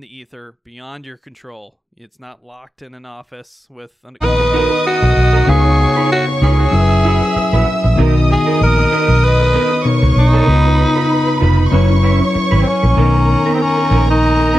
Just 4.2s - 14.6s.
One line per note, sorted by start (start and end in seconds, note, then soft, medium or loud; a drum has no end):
4.20 4.67 A#1 medium
4.20 5.43 D#3 medium
4.20 5.43 B3 medium
4.20 5.44 D#4 soft
4.20 5.44 B4 medium
4.20 5.45 D#5 medium
4.20 5.45 D#6 medium
4.24 4.86 B4 medium
4.40 muted clean electric guitar stroke soft
4.53 4.75 D#4 medium
4.53 4.71 F#4 medium
4.53 4.69 A#4 medium
4.71 muted clean electric guitar stroke soft
4.85 5.51 F#4 medium
4.85 muted clean electric guitar stroke soft
5.02 5.13 B1 medium
5.02 muted clean electric guitar stroke soft
5.16 5.40 B1 medium
5.33 5.46 D#4 medium
5.33 5.48 F#4 medium
5.33 5.48 A#4 medium
5.46 5.84 C#2 loud
5.46 6.69 C#3 medium
5.46 6.70 B3 soft
5.46 5.68 D#4 medium
5.46 6.70 D#4 soft
5.46 5.65 F4 medium
5.46 6.11 G#4 medium
5.46 5.63 B4 medium
5.46 6.70 C#5 medium
5.46 6.71 F5 medium
5.46 6.70 C#6 medium
5.65 muted clean electric guitar stroke soft
5.79 muted clean electric guitar stroke soft
5.96 6.09 D#4 soft
5.96 6.10 F4 soft
5.96 6.10 B4 soft
6.10 6.26 F#4 medium
6.10 muted clean electric guitar stroke soft
6.27 muted clean electric guitar stroke soft
6.41 6.65 C#2 medium
6.41 6.63 D#4 medium
6.41 6.59 F4 medium
6.41 7.63 G#4 medium
6.41 6.58 B4 medium
6.59 muted clean electric guitar stroke soft
6.71 7.20 F#1 medium
6.71 7.94 F#3 medium
6.71 7.95 C#4 soft
6.71 7.95 E4 soft
6.71 6.80 A#4 medium
6.71 7.95 E5 medium
6.71 7.95 E6 medium
6.71 muted clean electric guitar stroke soft
6.81 7.99 B4 medium
7.04 7.21 E4 medium
7.04 7.22 F#4 medium
7.04 7.21 B4 medium
7.22 muted clean electric guitar stroke soft
7.36 muted fingered electric bass stroke soft
7.36 muted clean electric guitar stroke soft
7.53 7.63 A#1 medium
7.53 7.66 E4 soft
7.53 7.67 F#4 medium
7.53 7.67 B4 medium
7.67 muted clean electric guitar stroke soft
7.84 7.95 A#1 medium
7.84 muted clean electric guitar stroke soft
7.96 8.34 B1 medium
7.96 9.80 D#3 medium
7.96 9.81 B3 medium
7.96 8.19 B3 medium
7.96 9.81 D#4 medium
7.96 8.15 D#4 medium
7.96 9.82 F#4 medium
7.96 8.14 A#4 medium
7.96 9.81 D#5 medium
7.96 9.81 D#6 medium
8.15 muted clean electric guitar stroke soft
8.29 8.59 G#4 medium
8.29 muted clean electric guitar stroke soft
8.46 8.59 B3 soft
8.46 8.60 D#4 soft
8.46 8.60 A#4 soft
8.60 8.84 A#1 medium
8.60 9.26 A#4 medium
8.60 muted clean electric guitar stroke soft
8.77 muted clean electric guitar stroke soft
8.91 9.12 B3 medium
8.91 9.08 D#4 medium
8.91 9.07 A#4 medium
9.08 9.55 B1 medium
9.08 muted clean electric guitar stroke soft
9.24 9.86 B4 medium
9.40 muted clean electric guitar stroke soft
9.54 9.75 B3 medium
9.54 9.71 D#4 medium
9.54 9.70 A#4 medium
9.71 muted clean electric guitar stroke soft
9.84 10.47 B2 soft
9.84 10.46 B3 soft
9.84 10.47 D#4 soft
9.84 10.48 A#4 soft
9.84 10.46 C#5 medium
9.84 10.46 C#6 medium
9.84 muted clean electric guitar stroke soft
10.02 10.13 C#2 medium
10.02 muted clean electric guitar stroke soft
10.16 10.40 B1 medium
10.16 11.38 D#4 loud
10.33 10.47 B3 medium
10.33 10.46 D#4 medium
10.33 10.48 A#4 medium
10.46 10.84 C#2 medium
10.46 11.69 C#3 medium
10.46 11.70 B3 medium
10.46 10.68 D#4 medium
10.46 11.70 D#4 soft
10.46 10.65 F4 medium
10.46 11.71 F4 medium
10.46 11.70 B4 medium
10.46 10.64 B4 medium
10.46 11.70 B5 medium
10.65 muted clean electric guitar stroke soft
10.79 muted clean electric guitar stroke soft
10.96 11.09 D#4 soft
10.96 11.09 F4 soft
10.96 11.10 B4 soft
11.10 muted clean electric guitar stroke soft
11.27 muted clean electric guitar stroke soft
11.41 11.65 F1 medium
11.41 11.62 D#4 medium
11.41 11.58 F4 medium
11.41 11.57 B4 medium
11.58 muted clean electric guitar stroke soft
11.71 12.20 F#1 medium
11.71 12.94 F#3 medium
11.71 12.95 C#4 medium
11.71 11.93 C#4 medium
11.71 11.89 E4 medium
11.71 12.95 E4 medium
11.71 12.95 B4 medium
11.71 12.95 C#5 medium
11.71 11.88 C#5 medium
11.71 12.95 C#6 medium
11.89 muted clean electric guitar stroke soft
12.03 12.20 C#4 soft
12.03 12.20 E4 medium
12.03 12.19 B4 medium
12.20 muted clean electric guitar stroke soft
12.34 muted clean electric guitar stroke soft
12.34 muted fingered electric bass stroke soft
12.51 12.63 G#1 medium
12.51 12.65 C#4 medium
12.51 12.65 E4 medium
12.51 12.66 B4 medium
12.61 12.69 C4 medium
12.66 13.54 C#4 medium
12.66 muted clean electric guitar stroke soft
12.83 12.94 A#1 medium
12.83 muted clean electric guitar stroke soft
12.97 13.34 B1 loud
12.97 14.59 D#3 medium
12.97 13.18 B3 medium
12.97 14.59 B3 medium
12.97 13.14 D#4 medium
12.97 14.59 D#4 medium
12.97 14.59 A#4 medium
12.97 13.13 A#4 medium
12.97 14.59 A#4 medium
12.97 14.59 A#5 medium
13.14 muted clean electric guitar stroke soft
13.29 muted clean electric guitar stroke soft
13.46 13.59 B3 soft
13.46 13.59 D#4 soft
13.46 13.60 A#4 soft
13.54 13.63 C4 medium
13.60 14.09 C#4 medium
13.60 muted clean electric guitar stroke soft
13.77 muted clean electric guitar stroke soft
13.91 14.59 A#1 medium
13.91 14.12 B3 medium
13.91 14.08 D#4 medium
13.91 14.07 A#4 medium
14.08 14.59 D#4 medium
14.08 muted clean electric guitar stroke soft
14.39 muted clean electric guitar stroke soft
14.54 14.59 B3 medium
14.54 14.59 D#4 medium
14.54 14.59 A#4 medium